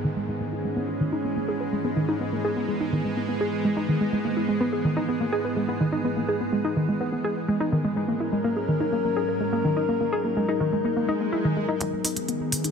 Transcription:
Already playing: G#2 D#3 G#3 B3 G#4, downlifter
0.04 D#3
0.16 G#3
0.28 E3 G#3 C#4 G#4
0.40 A#3
0.52 E4
0.65 G#3
0.76 B3
0.89 G#4
1.00 D#3
1.12 D#4
1.25 B3
1.36 A#3
1.48 G#4
1.60 B4
1.72 G#3
1.84 B3
1.97 D#3
2.08 D#4
2.20 B3
2.33 A#3
2.44 G#4
2.56 B3
2.69 G#3
2.81 D#4
2.92 D#3
3.05 G#3
3.17 B3
3.29 B3
3.41 G#4
3.65 G#3
3.77 D#4
3.89 D#3
4.01 G#3
4.12 G#3
4.25 A#3
4.37 E4
4.48 G#3
4.60 B3
4.73 G#4
4.84 D#3
4.97 D#4
5.09 B3
5.20 A#3
5.32 G#4
5.44 B4
5.56 G#3
5.68 B3
5.80 D#3
5.92 D#4
6.04 B3
6.17 A#3
6.29 G#4
6.41 B3
6.53 G#3
6.65 D#4
6.76 D#3
6.88 G#3
7.00 B3
7.12 B3
7.24 G#4
7.48 G#3
7.60 D#4
7.72 D#3
7.84 G#3
7.96 F#3 G#3 C#4 A#4
8.08 A#3
8.20 E4
8.32 G#3
8.44 A#3
8.56 G#4
8.68 D#3
8.80 D#4
8.92 A#3
9.05 A#3
9.17 G#4
9.29 A#4
9.40 G#3
9.53 A#3
9.65 D#3
9.77 D#4
9.88 A#3 D#4
10.01 A#3
10.12 G#4
10.24 A#3
10.37 G#3
10.48 D#4
10.60 D#3
10.73 G#3
10.84 A#3, swell
10.96 A#3
11.08 D#4
11.21 A#3
11.32 E4
11.45 D#3
11.57 G#3
11.68 D#4
11.80 G#1 D#3 G#3 B3 G#4, closed hi-hat, riser
11.93 A#3
12.04 D#4, open hi-hat
12.16 G#3, closed hi-hat
12.28 B3, closed hi-hat
12.40 G#4
12.52 D#3, open hi-hat
12.64 D#4, closed hi-hat

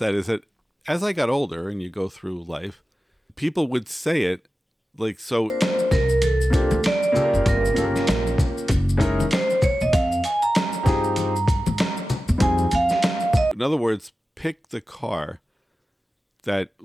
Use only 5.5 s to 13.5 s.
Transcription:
Already playing: A#3 C4 D4 F4 A#4 C5
5.61 snare, closed hi-hat, maracas
5.79 maracas
5.91 C2 A#4, kick, snare, low conga, maracas, shaker
6.09 maracas
6.22 A4, closed hi-hat, high conga, maracas
6.41 maracas
6.50 A#3 C4 D4 F4, kick, closed hi-hat, maracas, shaker
6.55 G4
6.71 D2, high conga, maracas
6.83 D5, snare, closed hi-hat, maracas
7.03 maracas
7.12 C#3 A#3 F4 G4, shaker
7.16 A4, low conga, maracas
7.22 A#4
7.33 F#1, maracas
7.46 G1 A#4, kick, closed hi-hat, maracas
7.65 maracas
7.74 G1 A#3 C#4 F4 G4, closed hi-hat, shaker, maracas
7.78 A4
7.84 A#4
7.96 snare, maracas
8.07 A#1, snare, closed hi-hat, maracas
8.27 maracas
8.38 kick, low conga, shaker, maracas
8.58 maracas
8.68 F#1, kick, closed hi-hat, high conga, maracas
8.89 maracas
8.97 G#3 C#4 D#4 E4, kick, closed hi-hat, shaker
9.01 A#4, maracas
9.20 high conga, maracas
9.31 C5, snare, closed hi-hat, maracas
9.50 maracas
9.62 C#5, kick, low conga, shaker, maracas
9.81 E1 D#5, maracas
9.93 F2 F5, kick, closed hi-hat, maracas
10.12 maracas
10.24 G#5, closed hi-hat, shaker, maracas
10.42 A#5, maracas
10.55 snare, closed hi-hat, maracas
10.73 maracas
10.83 G2 C4 D#4 F4 G4 G#4, kick, low conga, maracas, shaker
10.87 snare
11.04 maracas
11.16 closed hi-hat, high conga, maracas
11.36 maracas
11.48 kick, closed hi-hat, shaker, maracas
11.66 G#2, high conga, maracas
11.78 snare, closed hi-hat, maracas
11.97 maracas
12.10 low conga, shaker, maracas
12.28 E2, maracas
12.38 F2 G3 C4 D#4 F4 G#4 G#5, kick, closed hi-hat, maracas
12.58 maracas
12.71 F2 F5, closed hi-hat, maracas, shaker
12.89 snare, maracas
13.03 snare, closed hi-hat, maracas
13.20 maracas
13.33 D#5, kick, low conga, maracas, shaker

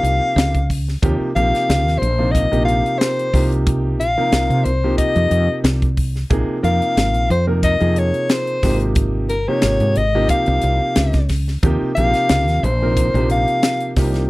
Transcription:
Already playing: C3 F3 A#3 D#4 G4 F5
0.03 C2, closed hi-hat
0.36 C#2, snare, closed hi-hat
0.55 kick, closed hi-hat
0.70 kick, open hi-hat
0.88 snare
1.02 D#2 C3 F3 A#3 D#4 G4, kick, closed hi-hat
1.21 muted fretless electric bass stroke
1.36 A#1 C3 F3 A#3 D#4 G4 F5, closed hi-hat
1.55 snare, closed hi-hat
1.69 C#2, snare, closed hi-hat
1.86 D#2, snare, closed hi-hat
1.99 A#1 C5
2.03 closed hi-hat
2.19 C3 F3 A#3 D#4 F4
2.31 D#5, kick
2.35 closed hi-hat
2.51 A#1 C3 F3 A#3 D#4 G4, closed hi-hat
2.65 F5, closed hi-hat
2.86 closed hi-hat
2.99 C5, snare, closed hi-hat
3.19 closed hi-hat
3.33 C2 C3 F3 A#3 D#4 G4, kick, open hi-hat
3.52 closed hi-hat
3.67 kick, closed hi-hat
3.99 A#1 F5, closed hi-hat
4.17 C3 F3 A#3 D#4 A#4
4.32 C2, snare, closed hi-hat
4.50 C3, closed hi-hat
4.65 C2 C5, closed hi-hat
4.84 C3 F3 A#3 D#4 G4
4.98 D#5, kick, closed hi-hat
5.16 F2, closed hi-hat
5.31 F2, closed hi-hat
5.64 C2, snare, closed hi-hat
5.82 kick, closed hi-hat
5.97 kick, open hi-hat
6.16 snare
6.30 A#1 C3 F3 A#3 D#4 G#4, kick, closed hi-hat
6.48 muted fretless electric bass stroke
6.63 F2 C3 F3 A#3 D#4 A#4 F5, closed hi-hat
6.82 closed hi-hat
6.97 G#1, snare, closed hi-hat
7.14 A#1, closed hi-hat
7.30 F2 C5, closed hi-hat
7.47 C3 F3 A#3 D#4 A#4
7.63 D#5, kick, closed hi-hat
7.80 F2 C3 F3 A#3 D#4 G#4, closed hi-hat
7.96 C#5, closed hi-hat
8.14 closed hi-hat
8.29 C5, snare, closed hi-hat
8.47 closed hi-hat
8.63 G#1 C3 F3 A#3 D#4 G4, kick, snare, open hi-hat
8.81 closed hi-hat
8.95 kick, closed hi-hat
9.29 G1 A#4, closed hi-hat
9.48 C3 F3 A#3 D#4 G4 C#5
9.62 G#1, snare, closed hi-hat
9.80 G#2, closed hi-hat
9.96 G#1 D#5, closed hi-hat
10.15 C3 F3 A#3 D#4 G4
10.29 F5, kick, closed hi-hat
10.46 C2, closed hi-hat
10.62 C2, closed hi-hat
10.96 C#2, snare, closed hi-hat
11.13 kick, snare, closed hi-hat
11.29 kick, snare, open hi-hat
11.48 snare
11.63 D#2 C3 F3 A#3 D#4 G4, kick, closed hi-hat
11.82 muted fretless electric bass stroke
11.95 A#1 C3 F3 A#3 D#4 G4 F5, closed hi-hat
12.14 snare, closed hi-hat
12.29 C#2, snare, closed hi-hat
12.48 D#2, snare, closed hi-hat
12.63 A#1 C5, closed hi-hat
12.82 C3 F3 A#3 D#4 A#4
12.97 kick, closed hi-hat
13.14 A#1 C3 F3 A#3 D#4 G4, closed hi-hat
13.30 F5, closed hi-hat
13.48 closed hi-hat
13.63 snare, closed hi-hat
13.80 closed hi-hat
13.96 C2 C3 F3 A#3 D#4 G4, kick, snare, open hi-hat
14.14 snare, closed hi-hat

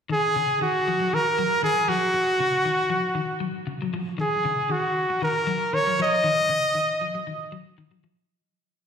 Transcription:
0.09 D#3 G#4
0.36 C#3
0.61 D#3 F#4
0.88 F3
1.00 F#3
1.13 D#3 A#4
1.38 F#3
1.63 D#3 G#4
1.88 F3 F#4
2.14 muted clean electric guitar stroke
2.40 C#3
2.65 D#3
2.90 F3
3.15 D#3
3.40 F#3
3.67 C#3
3.82 F#3
3.94 F3
4.18 D#3 G#4
4.45 C#3
4.70 D#3 F#4
5.10 muted clean electric guitar stroke
5.22 D#3 A#4
5.47 F#3
5.73 D#3 C#5
5.87 F#3
5.99 F3 D#5
6.24 D#3
6.49 C#3
6.75 D#3
7.01 F3
7.15 F#3
7.27 D#3
7.52 F#3
7.78 D#3
7.91 F#3
8.04 F3

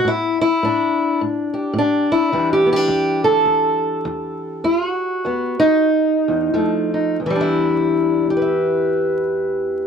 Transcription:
0.05 A2 E4
0.41 E4
0.63 A2 D4
1.21 A2
1.54 G4
1.73 A2
1.78 D4
2.12 E4
2.32 E2 E3 G3 D4
2.53 G4
2.66 B3
2.73 D4 G4
2.88 E2
3.24 A4
3.45 E2
4.05 E2
4.64 E2 F4
4.86 F#4
5.25 E2 B3
5.59 D#4
6.28 E2
6.54 F2 F3 A3
6.94 D#4
7.20 E2
7.26 E3
7.30 G3
7.36 D4
7.41 E4
8.30 G4
8.37 B4
8.42 E5

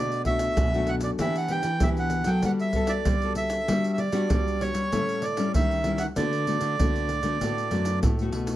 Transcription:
Already playing: B2 A3 D4 F#4 D5
0.12 pandeiro, shaker
0.25 A3 D4 F#4 E5, pandeiro, surdo
0.39 pandeiro, shaker
0.57 F#2 B2, pandeiro, shaker, surdo
0.74 A3 D4 F#4, pandeiro, shaker
0.87 F#5, pandeiro
1.01 D5, pandeiro, shaker
1.19 E3 B3 D4 G4 E5, pandeiro, shaker, surdo
1.35 F#5, pandeiro, shaker
1.48 B3 D4 G4 G5, pandeiro
1.63 E3, pandeiro, shaker
1.80 B2 E3 B3 D4 G4 E5, pandeiro, shaker, surdo
1.97 F#5, pandeiro, shaker
2.10 pandeiro, shaker
2.24 F#3 B3 F#4 A4 G5, pandeiro, shaker
2.43 G3 F#5, pandeiro, shaker, surdo
2.59 E5, pandeiro, shaker
2.73 B3 F#4 A4, pandeiro, surdo
2.87 D5, pandeiro, shaker
3.05 D3 G3, pandeiro, shaker, surdo
3.22 B3 F#4 A4, pandeiro, shaker
3.35 E5, pandeiro, shaker
3.50 pandeiro, shaker
3.68 G3 B3 D4 F#4, pandeiro, shaker, surdo
3.84 pandeiro, shaker
3.93 E5
3.98 D5, pandeiro
4.12 G3 B3 D4 F#4, pandeiro, shaker
4.30 G3, pandeiro, shaker, surdo
4.48 pandeiro, shaker
4.61 B3 D4 F#4 C#5, pandeiro
4.74 G3, pandeiro, shaker
4.92 A2 G3 A3 C#4 E4, pandeiro, shaker, surdo
5.09 pandeiro, shaker
5.22 D5, pandeiro
5.37 G3 C#4 E4, pandeiro, shaker
5.54 D#3 E5, pandeiro, shaker, surdo
5.71 pandeiro, shaker
5.84 G3 C#4 E4, pandeiro
5.98 F#5, pandeiro, shaker
6.16 D3 A3 B3 F#4 D5, pandeiro, shaker, surdo
6.33 pandeiro, shaker
6.47 A3 B3 F#4, pandeiro
6.61 D3, pandeiro, shaker
6.79 A2 D3 A3 B3 F#4, pandeiro, shaker, surdo
6.96 pandeiro, shaker
7.09 pandeiro
7.23 D3 A3 B3 F#4, pandeiro, shaker
7.41 A2 D3 A3 B3 F#4, pandeiro, shaker, surdo
7.58 pandeiro, shaker
7.71 F#2 A3 B3 F#4, pandeiro
7.85 pandeiro, shaker
8.03 A2, pandeiro, shaker, surdo
8.19 A3 B3 F#4, pandeiro, shaker
8.32 B2, pandeiro
8.47 pandeiro, shaker

